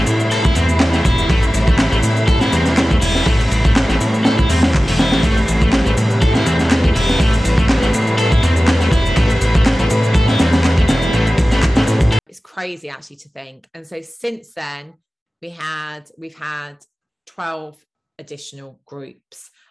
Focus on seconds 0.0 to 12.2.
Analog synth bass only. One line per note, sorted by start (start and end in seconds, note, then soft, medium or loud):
0.07 0.53 A2 medium
0.56 1.02 E2 loud
1.05 1.26 E1 medium
1.30 1.50 A1 loud
1.54 1.89 A1 medium
1.92 2.02 A1 loud
2.03 2.49 A2 medium
2.53 2.99 E2 loud
3.02 3.23 E1 medium
3.26 3.47 A1 loud
3.51 3.85 A1 medium
3.89 3.99 A1 loud
4.01 4.47 A2 medium
4.50 4.74 E2 loud
4.75 4.89 G1 medium
4.88 5.14 E1 medium
5.13 5.22 A1 loud
5.23 5.44 A1 loud
5.48 5.82 A1 medium
5.86 5.95 A1 loud
5.97 6.43 A2 medium
6.47 6.92 E2 loud
6.96 7.16 E1 medium
7.20 7.41 A1 loud
7.45 7.79 A1 medium
7.83 7.92 A1 loud
7.94 8.40 A2 medium
8.43 8.89 E2 loud
8.91 9.12 E1 medium
9.17 9.37 A1 loud
9.41 9.75 A1 medium
9.79 9.89 A1 loud
9.91 10.37 A2 medium
10.40 10.86 E2 loud
10.89 11.10 E1 medium
11.14 11.34 A1 loud
11.38 11.72 A1 medium
11.76 11.85 A1 loud
11.88 12.19 A2 medium